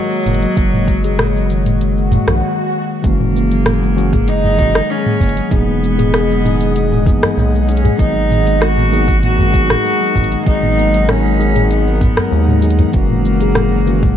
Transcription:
Already playing: F#3 F#4 A#4 C#5 D#5
0.11 A#3
0.26 F#1 A#3, closed hi-hat, mid tom, shaker
0.34 closed hi-hat
0.42 F#3, closed hi-hat, shaker
0.57 F#1 A#3, kick, closed hi-hat, shaker
0.73 G#3, mid tom, shaker
0.88 G#3, kick, closed hi-hat, shaker
1.04 G#4, closed hi-hat, shaker
1.19 G#3, cross-stick, closed hi-hat, mid tom, shaker
1.36 F#3, shaker
1.50 D#3, closed hi-hat, shaker
1.66 G#3, closed hi-hat, mid tom, shaker
1.80 G#3, closed hi-hat, swell, shaker
1.97 A#3, shaker
2.11 A#3, closed hi-hat, mid tom, udu, shaker
2.27 A#1 D#3, cross-stick, closed hi-hat, udu, shaker
3.02 F#1 E3 G#3 A#3 C#4, kick, closed hi-hat, shaker
3.06 F#4
3.20 A#3, mid tom
3.28 G#4
3.36 A#3, shaker
3.51 F#3, closed hi-hat, shaker
3.57 F#5
3.66 A#3, cross-stick, closed hi-hat, mid tom, shaker
3.82 G#3, shaker
3.95 E3 G#3 A#3 C#4 F#4, shaker
4.13 G#4, kick, closed hi-hat, mid tom, shaker
4.28 G#3 D#4, closed hi-hat, shaker
4.44 F#3, udu, shaker
4.58 D#3 E3 A#3 C#4 F#4, kick, closed hi-hat, mid tom, shaker
4.75 G#3, cross-stick, closed hi-hat, shaker
4.90 G#3 C#4, shaker
5.06 A#3, mid tom
5.20 F#1 A#3, kick, closed hi-hat, udu, shaker
5.29 closed hi-hat
5.37 F#3, closed hi-hat, shaker
5.49 E1 E3 A#3 B3 D#4, kick, closed hi-hat, mid tom, shaker
5.53 G#4
5.68 G#3 D#5
5.82 G#3, shaker
5.98 G#4, closed hi-hat, mid tom, shaker
6.13 G#3, cross-stick, closed hi-hat, shaker
6.30 F#3, shaker
6.44 D#3 D#4 G#4, mid tom, shaker
6.61 G#3, closed hi-hat, shaker
6.75 G#3, closed hi-hat, shaker
6.91 B3, mid tom, shaker
7.05 E3 A#3 B3 D#4 G#4, kick, closed hi-hat, udu, shaker
7.23 F#3, cross-stick, closed hi-hat, udu, shaker
7.37 B1 A#3, mid tom, shaker
7.53 G#3, shaker
7.61 D#4
7.68 G#3 C#4, closed hi-hat, shaker
7.77 closed hi-hat
7.83 G#4, closed hi-hat, mid tom, udu, shaker
7.97 G#1 F#3 G#3 B3 D#4 G#4, kick, closed hi-hat, shaker
8.11 D#4
8.16 F#3
8.30 D#3, mid tom, shaker
8.46 G#3 A#4, closed hi-hat, shaker
8.61 G#3 F#4, cross-stick, closed hi-hat, shaker
8.78 B3, mid tom, shaker
8.91 F#3 A#3 B3 D#4 G#4, shaker
9.08 F#3, kick, closed hi-hat, shaker
9.23 A#3 F#4, closed hi-hat, mid tom, shaker
9.39 G#3, udu, shaker
9.53 F#3 B3 D#4 G#4, kick, closed hi-hat, shaker
9.70 G#4, cross-stick, closed hi-hat, mid tom, shaker
9.85 G#3, shaker
10.01 F#3
10.15 G#1 D#3, kick, closed hi-hat, mid tom, udu, shaker
10.24 closed hi-hat
10.32 G#3, closed hi-hat, shaker
10.45 G#1 F#3 G#3 D#4 G#4, kick, closed hi-hat, shaker
10.63 B3, mid tom
10.77 A#3, shaker
10.93 F#3, closed hi-hat, shaker
11.08 A#3 C#4, cross-stick, closed hi-hat, mid tom, shaker
11.24 G#3, shaker
11.38 F#3 G#3 D#4 G#4, shaker
11.55 G#4, closed hi-hat, mid tom, shaker
11.70 G#3 B3, closed hi-hat, shaker
11.86 F#3, shaker
12.00 B3, kick, closed hi-hat, mid tom, udu, shaker
12.16 F#3 B3 D#4 A#4, cross-stick, closed hi-hat, udu, shaker
12.32 D#2 G#3, shaker
12.48 G#3, mid tom, shaker
12.62 D#3 F#3 B3 D#4 G#4, closed hi-hat, shaker
12.70 closed hi-hat
12.79 D#4, closed hi-hat, udu, shaker
12.87 B3
12.92 F#1 E3 F#3 A#3 C#4, kick, closed hi-hat, shaker
12.96 F#4
13.10 G#3, mid tom
13.25 G#3, shaker
13.40 G#4, closed hi-hat, shaker
13.55 G#3, cross-stick, closed hi-hat, mid tom, shaker
13.72 F#3, shaker
13.86 D#3 E3 A#3 C#4 F#4, shaker
14.03 G#3, kick, closed hi-hat, mid tom, shaker

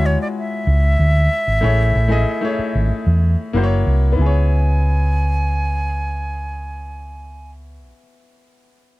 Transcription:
Already playing: D2 G#3 E4 F4 F#4 C#5
0.06 C#5
0.22 D5
0.38 E5
0.67 C#2
0.99 D2
1.47 G#1
1.61 A1 A3 E4 G#4 C#5
1.95 A1
2.08 A3 E4 G#4 D#5
2.41 A3 E4 G#4 C#5
2.59 muted fingered electric bass stroke
2.75 G#1
2.91 muted fingered electric bass stroke
3.06 E2
3.53 F#1 A#3 E4 F#4 C5
3.64 C#5
3.86 C2
4.12 B3
4.17 C#2 E4 G#5
4.22 G#4
4.26 C#5

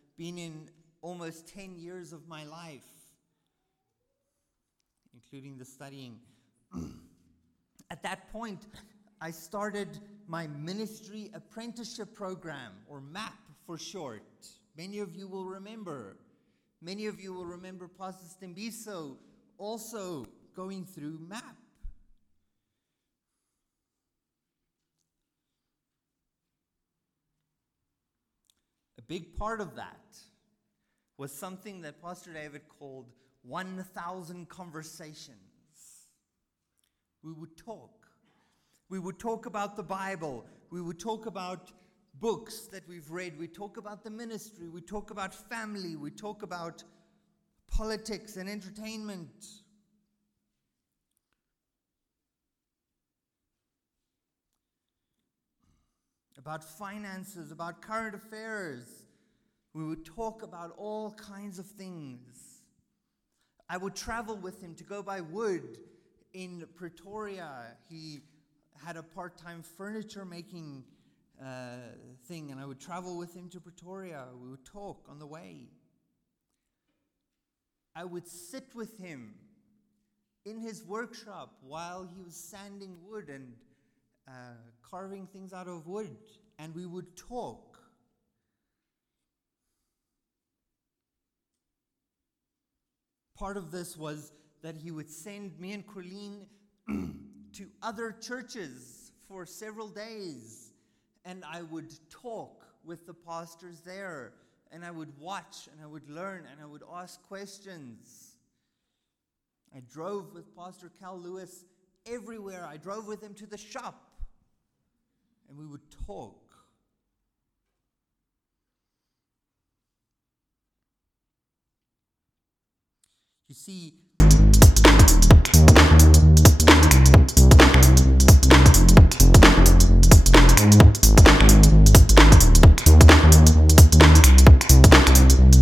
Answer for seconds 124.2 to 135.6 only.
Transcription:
Already playing: G#1
124.31 closed hi-hat
124.39 G#1
124.54 closed hi-hat
124.62 kick, open hi-hat
124.76 G#1, closed hi-hat
124.85 snare
124.99 kick, closed hi-hat
125.08 D#1, open hi-hat
125.22 closed hi-hat
125.31 kick
125.45 finger snap, closed hi-hat
125.54 D#2, open hi-hat
125.68 kick, closed hi-hat
125.76 snare
125.91 D#2
125.99 open hi-hat
126.14 closed hi-hat
126.22 D#2
126.37 closed hi-hat
126.45 kick, open hi-hat
126.60 D#2, closed hi-hat
126.68 snare
126.83 closed hi-hat
126.91 C2, finger snap, open hi-hat
127.06 closed hi-hat
127.14 kick
127.29 closed hi-hat
127.37 C2, open hi-hat
127.51 kick, closed hi-hat
127.60 snare
127.74 C2, finger snap
127.83 open hi-hat
127.97 closed hi-hat
128.05 C2
128.20 closed hi-hat
128.28 kick, open hi-hat
128.43 C2, closed hi-hat
128.51 snare
128.66 kick, closed hi-hat
128.74 F1, open hi-hat
128.89 closed hi-hat
128.97 kick
129.12 finger snap, closed hi-hat
129.20 F1, open hi-hat
129.34 kick, closed hi-hat
129.43 snare
129.57 F1
129.66 open hi-hat
129.80 closed hi-hat
129.89 F1
130.03 closed hi-hat
130.11 kick, open hi-hat
130.26 F1, closed hi-hat
130.34 snare
130.49 closed hi-hat
130.57 G#2, finger snap, open hi-hat
130.72 closed hi-hat
130.80 kick
130.95 closed hi-hat
131.03 G#1, open hi-hat
131.18 kick, closed hi-hat
131.26 snare
131.41 G#1, finger snap
131.49 open hi-hat
131.63 closed hi-hat
131.72 G#1
131.86 closed hi-hat
131.95 kick, open hi-hat
132.09 G#1, closed hi-hat
132.18 snare
132.32 kick, closed hi-hat
132.40 D#1, open hi-hat
132.55 closed hi-hat
132.63 kick
132.78 finger snap, closed hi-hat
132.86 D#2, open hi-hat
133.01 kick, closed hi-hat
133.09 snare
133.24 D#2
133.32 open hi-hat
133.47 closed hi-hat
133.55 D#2
133.69 closed hi-hat
133.78 kick, open hi-hat
133.92 D#2, closed hi-hat
134.01 snare
134.15 closed hi-hat
134.24 C2, finger snap, open hi-hat
134.38 closed hi-hat
134.47 kick
134.61 finger snap, closed hi-hat
134.69 C2, open hi-hat
134.84 kick, closed hi-hat
134.92 snare
135.07 C2, finger snap, closed hi-hat
135.15 open hi-hat
135.30 closed hi-hat
135.38 C2
135.53 closed hi-hat

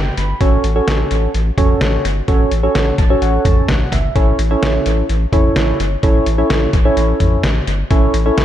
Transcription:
Already playing: G1 G5
0.17 G1 B5, closed hi-hat
0.41 A1 C#4 F#4 A4 C#5, kick, closed hi-hat
0.64 A1, closed hi-hat
0.76 C#4 F#4 A4 C#5
0.88 A1, snare, closed hi-hat
1.11 A1, closed hi-hat
1.34 A1, closed hi-hat
1.58 A1 C#4 F#4 A4 C#5, kick, closed hi-hat, mid tom
1.81 A1, snare, closed hi-hat
2.05 G1, closed hi-hat
2.28 A1 C#4 F#4 A4 C#5, kick, closed hi-hat
2.51 A1, closed hi-hat
2.63 C#4 F#4 A4 C#5
2.75 A1, snare, closed hi-hat
2.98 A1 A5, kick, closed hi-hat
3.10 C#4 F#4 A4 C#5
3.22 A1 F#5, closed hi-hat
3.45 A1 A5, kick, closed hi-hat, mid tom
3.69 A1 F#5, snare, closed hi-hat, mid tom
3.92 G1 E5, closed hi-hat, mid tom
4.16 A1 C#4 E4 A4 C#5, kick, closed hi-hat
4.39 A1, closed hi-hat
4.51 C#4 E4 A4 C#5
4.62 A1, snare, closed hi-hat
4.86 A1, closed hi-hat
5.09 A1, closed hi-hat
5.33 A1 C#4 E4 A4 C#5, kick, closed hi-hat, mid tom
5.56 A1, snare, closed hi-hat
5.80 G1, closed hi-hat
6.03 A1 C#4 E4 A4 C#5, kick, closed hi-hat
6.26 A1, closed hi-hat
6.38 C#4 E4 A4 C#5
6.50 A1, snare, closed hi-hat
6.73 A1, kick, closed hi-hat
6.85 C#4 E4 A4 C#5
6.97 A1, closed hi-hat
7.20 A1, closed hi-hat, mid tom
7.44 A1, snare, closed hi-hat
7.67 G1, closed hi-hat
7.91 A1 C#4 E4 A4 C#5, kick, closed hi-hat
8.14 A1, closed hi-hat
8.26 C#4 E4 A4 C#5
8.37 A1, snare, closed hi-hat

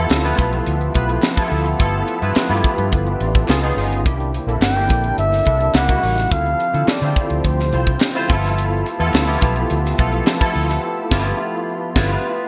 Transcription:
Already playing: F3 A3 B3 E4 F4 G4 A4
0.10 D2, snare, clap
0.24 B3 E4 F4 B4
0.39 B1, kick, clap, closed hi-hat
0.53 closed hi-hat
0.66 D2, closed hi-hat
0.81 closed hi-hat
0.94 B1 B3 E4 F4 B4, kick, closed hi-hat
1.09 closed hi-hat
1.23 snare, clap
1.37 B3 E4 F4 A4, kick, closed hi-hat
1.51 D2, open hi-hat
1.66 closed hi-hat
1.79 G1 B3 E4 F4 A4, kick, closed hi-hat
2.08 closed hi-hat
2.22 G2 B3 E4 F4 B4, closed hi-hat
2.36 muted fingered electric bass stroke, snare, clap
2.49 G2 B3 E4 F4 G4
2.64 kick, closed hi-hat
2.78 G2, closed hi-hat
2.92 G1 D4 B4, kick, closed hi-hat
3.07 G4 E5, closed hi-hat
3.20 A1 F4 D5, closed hi-hat
3.35 A4, kick, closed hi-hat
3.48 C#2 D#3 B3 C#4 D#4 F4 G#4, snare, clap
3.62 B3 D#4 F4 G#4, closed hi-hat
3.77 G1, open hi-hat
3.92 closed hi-hat
4.05 C2 D3 A#3 C4 D4 E4 G4, kick, closed hi-hat
4.20 closed hi-hat
4.34 closed hi-hat
4.47 A#1 A#3 D4 E4 A4, closed hi-hat
4.61 G1 G5, snare, clap
4.75 A#3 D4 E4 G4
4.90 A#1, kick, clap, closed hi-hat
5.04 closed hi-hat
5.18 G1 E5, closed hi-hat
5.32 snare, closed hi-hat
5.45 C2 A#3 D4 E4 A4, kick, closed hi-hat
5.61 closed hi-hat
5.74 C#2 C#3 G3 A#3 D#4 E4 G4 F#5, snare, clap
5.88 A#3 D#4 E4 F#4, kick, closed hi-hat
6.03 A1, open hi-hat
6.18 snare, closed hi-hat
6.31 D2 D3 F3 C4 E4 F4 A4 F5, kick, closed hi-hat
6.46 closed hi-hat
6.60 closed hi-hat
6.73 D3 C4 E4 F4 A4, closed hi-hat
6.87 D5, muted fingered electric bass stroke, snare, clap
7.02 D3 C4 E4 F4 C5, closed hi-hat
7.16 kick, closed hi-hat
7.30 D2, closed hi-hat
7.39 D5
7.44 D2 C5, kick, closed hi-hat
7.59 snare
7.72 C2 C4 E4 F4 C5, closed hi-hat
7.87 kick, closed hi-hat
8.00 snare, clap
8.15 C4 E4 F4 C5, closed hi-hat
8.28 G1 F3 A3 B3 E4 F4 G4 A4, kick, open hi-hat
8.44 snare, closed hi-hat
8.58 closed hi-hat
8.86 closed hi-hat
8.99 E2 B3 E4 F4 A4, closed hi-hat
9.14 D2, snare, clap
9.27 B3 E4 F4 G4, closed hi-hat
9.42 B1, kick, clap, closed hi-hat
9.56 closed hi-hat
9.70 D2, closed hi-hat
9.85 snare
9.98 B1 B3 E4 F4 A4, kick, closed hi-hat
10.13 closed hi-hat
10.27 snare, clap
10.40 B3 E4 F4 A4, kick, closed hi-hat
10.55 D2, open hi-hat
10.69 snare, closed hi-hat
11.11 G1 B3 E4 F4 G4, kick, snare, crash
11.95 G1 B3 E4 F4 B4, kick, snare, crash

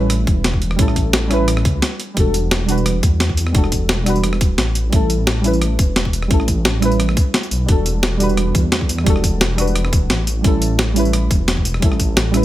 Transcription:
Already playing: A1 G3 C#4 E4 A4 B4
0.10 cross-stick, closed hi-hat
0.27 E1, kick, closed hi-hat
0.44 snare, closed hi-hat
0.54 kick
0.62 closed hi-hat
0.71 cross-stick
0.76 A1 G3 C#4 E4, kick, closed hi-hat
0.82 A4
0.88 cross-stick
0.96 kick, closed hi-hat
1.13 snare, closed hi-hat
1.28 A1 G3 C#4 E4, cross-stick, closed hi-hat
1.33 B4
1.48 cross-stick, closed hi-hat
1.57 cross-stick
1.65 C#2, kick, closed hi-hat
1.82 snare, closed hi-hat
2.00 closed hi-hat
2.14 E1 G3 D4 F#4, kick, closed hi-hat
2.20 A4
2.34 closed hi-hat, tambourine
2.51 snare, closed hi-hat
2.66 G3 D4 F#4, closed hi-hat, tambourine
2.71 B4
2.78 tambourine
2.86 cross-stick, closed hi-hat
3.03 E2, kick, closed hi-hat, tambourine
3.20 snare, closed hi-hat
3.29 kick
3.37 closed hi-hat, tambourine
3.47 cross-stick
3.52 E1 G3 D4 F#4, kick, closed hi-hat
3.58 A4
3.64 cross-stick
3.72 kick, closed hi-hat, tambourine
3.89 snare, closed hi-hat
4.04 E1 G3 D4 F#4, cross-stick, closed hi-hat, tambourine
4.09 B4
4.16 tambourine
4.24 cross-stick, closed hi-hat
4.33 cross-stick
4.41 D1, kick, closed hi-hat, tambourine
4.58 A1, snare, closed hi-hat
4.75 closed hi-hat, tambourine
4.90 A1 G3 C#4 E4, kick, closed hi-hat
4.96 A4
5.10 closed hi-hat, tambourine
5.27 snare, closed hi-hat
5.41 G3 C#4 E4, closed hi-hat, tambourine
5.47 B4
5.53 tambourine
5.62 cross-stick, closed hi-hat
5.79 E1, kick, closed hi-hat, tambourine
5.96 snare, closed hi-hat
6.05 kick
6.13 closed hi-hat, tambourine
6.22 cross-stick
6.28 A1 G3 C#4 E4, kick, closed hi-hat
6.33 A4
6.40 cross-stick
6.48 kick, closed hi-hat, tambourine
6.65 snare, closed hi-hat
6.79 A1 G3 C#4 E4, cross-stick, closed hi-hat, tambourine
6.85 B4
6.92 tambourine
7.00 cross-stick, closed hi-hat
7.09 cross-stick
7.17 kick, closed hi-hat, tambourine
7.34 snare, closed hi-hat
7.43 tambourine
7.51 B1, closed hi-hat, tambourine
7.66 E1 G3 D4 F#4, kick, closed hi-hat
7.71 A4
7.86 closed hi-hat, tambourine
8.03 snare, closed hi-hat
8.17 G3 D4 F#4, closed hi-hat, tambourine
8.23 B4
8.29 tambourine
8.37 cross-stick, closed hi-hat
8.55 E2, kick, closed hi-hat, tambourine
8.72 snare, closed hi-hat
8.81 kick
8.89 closed hi-hat, tambourine
8.98 cross-stick
9.04 E1 G3 D4 F#4, kick, closed hi-hat
9.09 A4
9.16 cross-stick
9.24 kick, closed hi-hat, tambourine
9.41 snare, closed hi-hat
9.55 E1 G3 D4 F#4, cross-stick, closed hi-hat, tambourine
9.61 B4
9.67 tambourine
9.76 cross-stick, closed hi-hat
9.85 cross-stick
9.93 D1, kick, closed hi-hat, tambourine
10.10 A1, snare, closed hi-hat
10.27 closed hi-hat, tambourine
10.42 A1 G3 C#4 E4, kick, closed hi-hat
10.47 A4
10.62 closed hi-hat, tambourine
10.79 snare, closed hi-hat
10.93 G3 C#4 E4, closed hi-hat, tambourine
10.99 B4
11.05 tambourine
11.13 cross-stick, closed hi-hat
11.31 E1, kick, closed hi-hat, tambourine
11.48 snare, closed hi-hat
11.57 kick
11.65 closed hi-hat, tambourine
11.74 cross-stick
11.80 A1 G3 C#4 E4, kick, closed hi-hat
11.85 A4
11.92 cross-stick
12.00 kick, closed hi-hat, tambourine
12.17 snare, closed hi-hat
12.31 A1 G3 C#4 E4, cross-stick, closed hi-hat, tambourine
12.37 B4

